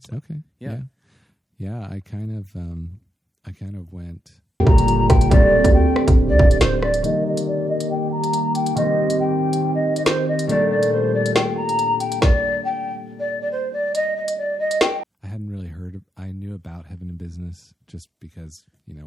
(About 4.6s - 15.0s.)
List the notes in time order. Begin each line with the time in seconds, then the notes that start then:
Already playing: A#2 G3 A3 A#3 C4 D4 G4
4.66 G1 A#5, kick
4.78 closed hi-hat
4.88 closed hi-hat
5.09 G1 G5, kick, cross-stick, closed hi-hat
5.21 closed hi-hat
5.30 D1 D3 G3 A3 C4 D4 G4 D5, kick, closed hi-hat
5.64 D2, kick, closed hi-hat
5.74 G5
5.96 cross-stick
6.08 D1, kick, closed hi-hat
6.29 D2 D5
6.39 D1, kick
6.51 D5, closed hi-hat
6.61 D1 C5, snare, closed hi-hat
6.82 D5, cross-stick
6.94 closed hi-hat
7.02 D#3 G3 A#3 D#4 G4 D#5, closed hi-hat
7.26 D#5
7.37 closed hi-hat
7.47 D5
7.69 D#5
7.80 closed hi-hat
7.91 G5
8.12 A#5
8.24 closed hi-hat
8.33 closed hi-hat
8.55 G5, closed hi-hat
8.66 closed hi-hat
8.75 D#3 G3 C4 D#4 G4 D#5, closed hi-hat
9.10 closed hi-hat
9.20 G5
9.53 closed hi-hat
9.75 D#5
9.96 D#5, closed hi-hat
10.06 C5, snare, closed hi-hat
10.28 D#5
10.39 closed hi-hat
10.47 A#2 G3 A3 A#3 D4 G4 D5, closed hi-hat
10.70 D5
10.83 closed hi-hat
10.93 C5
11.14 D5
11.26 closed hi-hat
11.36 G5, snare
11.57 A#5
11.69 closed hi-hat
11.79 closed hi-hat
12.00 G5, closed hi-hat
12.12 closed hi-hat
12.22 D5, kick, snare
12.65 G5
13.20 D5
13.42 D5
13.52 C5
13.73 D5
13.95 D#5, closed hi-hat
14.17 D#5
14.28 closed hi-hat
14.38 D5
14.59 D#5
14.71 closed hi-hat
14.81 G5, snare